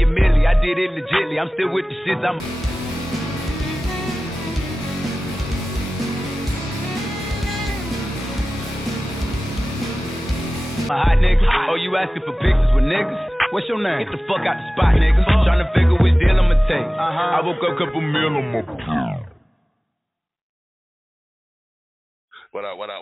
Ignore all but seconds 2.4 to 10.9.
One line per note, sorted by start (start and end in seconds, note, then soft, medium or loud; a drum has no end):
2.40 2.64 E1 loud
2.40 2.63 E2 loud
2.40 2.64 B2 loud
2.40 2.65 E3 loud
2.40 open hi-hat medium
2.63 2.87 E1 loud
2.63 2.85 E2 loud
2.63 2.86 B2 loud
2.63 2.87 E3 loud
2.63 2.90 B3 medium
2.63 kick loud
2.63 open hi-hat medium
2.86 3.11 E1 medium
2.86 3.10 E2 medium
2.86 3.11 B2 medium
2.86 3.12 E3 medium
2.86 3.51 C#4 loud
2.86 snare soft
2.86 open hi-hat medium
3.11 3.35 G#1 medium
3.11 3.34 E2 medium
3.11 3.35 B2 medium
3.11 3.36 E3 loud
3.11 snare loud
3.11 open hi-hat medium
3.36 3.59 E1 loud
3.36 3.59 E2 loud
3.36 3.60 B2 loud
3.36 3.60 E3 loud
3.36 open hi-hat medium
3.48 3.85 D#4 loud
3.48 kick loud
3.60 3.83 C#2 medium
3.60 3.83 E2 medium
3.60 3.83 B2 medium
3.60 3.84 E3 loud
3.60 kick loud
3.60 open hi-hat medium
3.84 4.07 C#2 loud
3.84 4.07 E2 loud
3.84 4.08 B2 loud
3.84 4.08 E3 loud
3.84 4.30 F#4 medium
3.84 kick medium
3.84 open hi-hat medium
4.07 4.31 E1 medium
4.07 4.29 E2 medium
4.07 4.30 B2 loud
4.07 4.30 E3 loud
4.07 snare loud
4.07 open hi-hat medium
4.30 4.55 F1 medium
4.30 4.53 E2 loud
4.30 4.54 B2 medium
4.30 4.54 E3 loud
4.30 open hi-hat medium
4.34 4.60 E4 medium
4.56 4.79 F#1 loud
4.56 4.78 F#2 medium
4.56 4.79 C#3 loud
4.56 4.79 F#3 loud
4.56 4.81 D#4 loud
4.56 kick loud
4.56 open hi-hat medium
4.80 5.03 F#1 medium
4.80 5.03 F#2 medium
4.80 5.04 C#3 medium
4.80 5.04 F#3 medium
4.80 open hi-hat medium
4.84 5.08 C#4 medium
5.04 5.26 F#1 loud
5.04 5.26 F#2 medium
5.04 5.27 C#3 medium
5.04 5.27 F#3 medium
5.04 6.03 A#3 medium
5.04 snare loud
5.04 open hi-hat medium
5.27 5.51 F#1 loud
5.27 5.51 F#2 loud
5.27 5.51 C#3 loud
5.27 5.52 F#3 loud
5.27 open hi-hat medium
5.40 kick loud
5.52 5.74 F#1 medium
5.52 5.74 F#2 medium
5.52 5.75 C#3 medium
5.52 5.76 F#3 medium
5.52 kick loud
5.52 open hi-hat medium
5.75 5.98 F#1 medium
5.75 5.98 F#2 medium
5.75 5.98 C#3 medium
5.75 5.99 F#3 loud
5.75 kick medium
5.75 open hi-hat medium
5.99 6.23 F#1 medium
5.99 6.22 F#2 medium
5.99 6.23 C#3 loud
5.99 6.23 F#3 medium
5.99 6.28 B3 loud
5.99 snare loud
5.99 open hi-hat medium
6.24 6.47 F#1 loud
6.24 6.46 F#2 medium
6.24 6.46 C#3 medium
6.24 6.46 F#3 loud
6.24 6.49 C#4 loud
6.24 open hi-hat medium
6.47 6.70 C#1 loud
6.47 6.71 C#2 medium
6.47 6.71 G#2 medium
6.47 6.72 C#3 loud
6.47 6.86 E4 medium
6.47 kick loud
6.47 crash loud
6.71 6.94 C#1 loud
6.71 6.93 C#2 medium
6.71 6.93 G#2 medium
6.71 6.95 C#3 medium
6.71 open hi-hat medium
6.84 6.99 F#4 loud
6.94 7.18 E1 loud
6.94 7.17 C#2 medium
6.94 7.18 G#2 medium
6.94 7.19 C#3 medium
6.94 7.44 G#4 loud
6.94 snare loud
6.94 open hi-hat medium
7.18 7.42 C#1 loud
7.18 7.41 C#2 loud
7.18 7.41 G#2 loud
7.18 7.42 C#3 loud
7.18 open hi-hat medium
7.31 kick medium
7.42 7.66 B1 medium
7.42 7.65 C#2 medium
7.42 7.66 G#2 medium
7.42 7.66 C#3 loud
7.42 7.70 G#4 loud
7.42 kick loud
7.42 open hi-hat medium
7.66 7.89 B1 medium
7.66 7.89 C#2 medium
7.66 7.90 G#2 medium
7.66 7.91 C#3 loud
7.66 8.16 E4 loud
7.66 kick medium
7.66 open hi-hat medium
7.90 8.13 C#1 medium
7.90 8.12 C#2 medium
7.90 8.13 G#2 loud
7.90 8.13 C#3 loud
7.90 snare loud
7.90 open hi-hat medium
8.13 8.37 B1 medium
8.13 8.36 C#2 medium
8.13 8.37 G#2 medium
8.13 8.38 C#3 medium
8.13 9.07 C#4 medium
8.13 open hi-hat medium
8.27 snare soft
8.37 8.61 C#1 loud
8.37 8.59 C#2 medium
8.37 8.60 G#2 medium
8.37 8.61 C#3 loud
8.37 kick loud
8.37 open hi-hat medium
8.60 8.84 C#1 loud
8.60 8.84 C#2 medium
8.60 8.84 G#2 medium
8.60 8.85 C#3 medium
8.60 snare soft
8.60 open hi-hat medium
8.85 9.08 C#1 loud
8.85 9.07 C#2 medium
8.85 9.08 G#2 loud
8.85 9.09 C#3 loud
8.85 snare loud
8.85 open hi-hat medium
9.09 9.33 C#1 loud
9.09 9.31 C#2 loud
9.09 9.32 G#2 loud
9.09 9.32 C#3 loud
9.09 open hi-hat medium
9.22 kick loud
9.32 9.56 C#1 medium
9.32 9.55 C#2 medium
9.32 9.56 G#2 medium
9.32 9.57 C#3 medium
9.32 kick loud
9.32 open hi-hat medium
9.56 9.80 C#1 medium
9.56 9.79 C#2 medium
9.56 9.81 G#2 loud
9.56 9.81 C#3 loud
9.56 kick loud
9.56 open hi-hat medium
9.80 10.04 C#1 medium
9.80 10.02 C#2 medium
9.80 10.03 G#2 medium
9.80 10.03 C#3 loud
9.80 snare loud
9.80 open hi-hat medium
10.03 10.28 E1 loud
10.03 10.26 E2 loud
10.03 10.26 B2 loud
10.03 10.27 E3 loud
10.03 open hi-hat medium
10.27 10.51 E1 loud
10.27 10.51 E2 loud
10.27 10.51 B2 loud
10.27 10.52 E3 loud
10.27 kick loud
10.27 open hi-hat medium
10.31 10.78 G#3 medium
10.51 10.75 E1 loud
10.51 10.75 E2 medium
10.51 10.75 B2 medium
10.51 10.75 E3 loud
10.51 open hi-hat medium
10.76 10.89 G#1 loud
10.76 10.89 E2 medium
10.76 10.89 B2 medium
10.76 10.89 E3 loud
10.76 10.89 A#3 medium
10.76 snare loud
10.76 open hi-hat medium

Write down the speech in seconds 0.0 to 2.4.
a milli, I did it legitly. I'm still with the shits, I'm